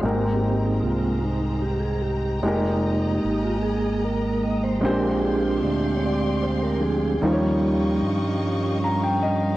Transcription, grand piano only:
\new Staff \with { instrumentName = "Grand piano" } { \time 6/8 \key aes \major \tempo 4. = 50 << { aes,4. r4. | r2. | bes,4. r4. | ees4. r8 bes''16 g''16 ees''8 | } \\ { <aes c' g' bes'>2. | <aes ees' g' bes'>2. | <aes des' d' g' c''>2. | <g ees' f' c'' des''>2. | } >> }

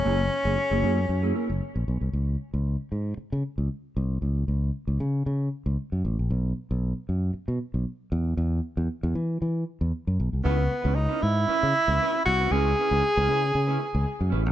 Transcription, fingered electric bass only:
\new Staff \with { instrumentName = "Fingered electric bass" } { \clef bass \time 4/4 \key cis \dorian \tempo 4 = 116 fis,,8 r16 fis,,16 r16 fis,,16 fis,8 fis,8 r16 fis,,16 r16 ais,,16 b,,16 bis,,16 | cis,8 r16 cis,8 r16 gis,8 r16 cis16 r16 cis,16 r8 bis,,8 | cis,8 cis,8 r16 cis,16 cis8 cis8 r16 cis,16 r16 fis,16 a,,16 ais,,16 | b,,8 r16 b,,8 r16 fis,8 r16 b,16 r16 b,,16 r8 e,8 |
e,8 r16 e,16 r16 e,16 e8 e8 r16 e,16 r16 fis,16 b,,16 bis,,16 | cis,8 r16 cis,8 r16 gis,8 r16 cis16 r16 cis,16 r8 bis,,8 | cis,8 r16 cis,16 r16 cis,16 cis8 cis8 r16 cis,16 r16 fis,16 a,,16 ais,,16 | }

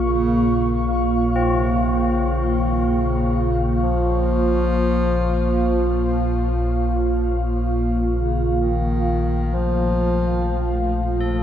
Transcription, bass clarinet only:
\new Staff \with { instrumentName = "Bass clarinet" } { \clef bass \time 4/4 \key bes \minor \tempo 4 = 63 des4 r8 c8 des8 ees8 des4 | f2. r4 | r8 des8 ees4 f4. r8 | }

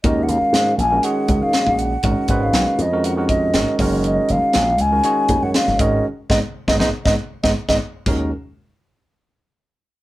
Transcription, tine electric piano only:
\new Staff \with { instrumentName = "Tine electric piano" } { \time 4/4 \key ees \minor \tempo 4 = 120 <ees aes des' ges' bes'>4. r16 <ees aes des' ges' bes'>16 <ees aes des' ges' aes'>4.~ <ees aes des' ges' aes'>16 r16 | <ees aes des' ges' bes'>8 <ees aes des' ges' ces''>4 r16 <ees aes des' ges' bes'>8 <ees aes des' ges' bes'>8. <ees aes des' ges' bes'>8 <ees aes des' ges' bes'>8~ | <ees aes des' ges' bes'>4~ <ees aes des' ges' bes'>16 r8 <ees aes des' ges' bes'>16 <ees aes des' ges' des''>4. <ees aes des' ges' bes'>8 | r8 <aes ces' ees'>16 r8 <aes ces' ees'>16 <aes ces' ees'>16 r16 <aes ces' ees'>16 r8 <aes ces' ees'>16 r16 <aes ces' ees'>16 r8 |
<ees aes des' ges' bes'>8 r2. r8 | }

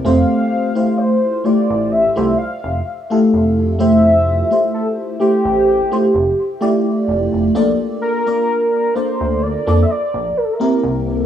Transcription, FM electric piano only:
\new Staff \with { instrumentName = "FM electric piano" } { \time 4/4 \key bes \lydian \tempo 4 = 64 <a c' f' g' c''>8. <a e' f' g' c''>8. <a e' f' g' c''>8. <a e' f' g' c''>16 r8. <a e' f' g' a'>8. | <a e' f' g' c''>8. <a e' f' g' c''>8. <a e' f' g' c''>8. <a e' f' g' c''>16 r8 <a e' f' g' d''>4 | <bes d' f' a' d''>8. <bes d' f' bes' d''>8. <bes d' f' a' d''>8. <bes d' f' a' d''>16 r8. <bes c' e' g' bes'>8. | }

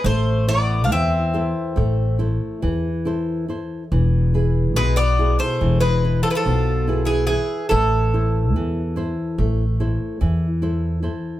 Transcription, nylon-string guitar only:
\new Staff \with { instrumentName = "Nylon-string guitar" } { \time 9/8 \key a \minor \tempo 4. = 47 a8 <e' a' e''>8 e8 <e' a' c''>8 a8 <e' a' c''>8 e8 <e' a' c''>8 <e' a' c''>8 | e8 <e' gis' b'>8 b,8 <e' gis'>8 e8 <e' b'>8 b,8 <e' gis' b'>8 <e' gis' b'>8 | a8 <e' a' c''>8 e8 <e' a' c''>8 a8 <e' a' c''>8 e8 <e' a' c''>8 <e' a' c''>8 | }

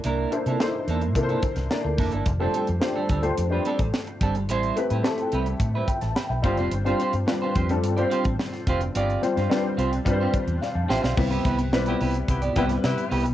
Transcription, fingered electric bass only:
\new Staff \with { instrumentName = "Fingered electric bass" } { \clef bass \time 4/4 \key c \major \tempo 4 = 108 c,8 r16 c16 r8 e,8 c8 r16 c,16 r16 d,16 f,,16 g,,16 | f,,8 r16 f,16 r8 d,8 f,8 r16 a,,16 r8 g,,8 | a,,8 r16 a,16 r8 c,8 a,8 r16 a,,16 r16 b,,16 g,,16 f,,16 | g,,8 r16 g,16 r8 f,8 g,8 r16 a,,16 r8 f,,8 |
g,,8 r16 g,16 r8 c,8 g,8 r16 e,16 r16 f,16 a,,16 b,,16 | c,8 c,8 b,,8 c,8 c,8 c,8 c16 r16 c,16 b,,16 | }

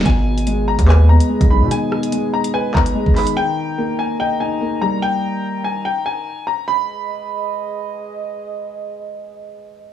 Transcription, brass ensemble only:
\new Staff \with { instrumentName = "Brass ensemble" } { \time 4/4 \key gis \minor \tempo 4 = 145 <gis gis' b' dis''>1~ | <gis gis' b' dis''>1 | <dis dis' ais' ais''>1~ | <dis dis' ais' ais''>1 |
<gis gis' b' dis''>1~ | <gis gis' b' dis''>1 | }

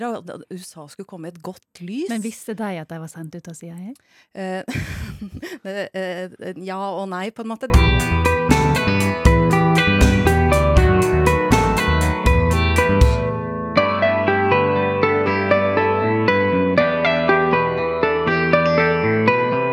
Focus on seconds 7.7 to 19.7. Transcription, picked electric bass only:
\new Staff \with { instrumentName = "Picked electric bass" } { \clef bass \time 6/8 \key e \minor \tempo 4. = 80 e,16 b,,16 r16 e,8 r16 d,16 d,16 r16 g,8 r16 | e4~ e16 g,8. e,8 d,8 | dis,16 fis,16 r16 dis,8 r16 a,,16 a,,16 r16 dis,8 r16 | e,4~ e,16 g,16 r4. |
r2. | r2. | r2. | r2. | }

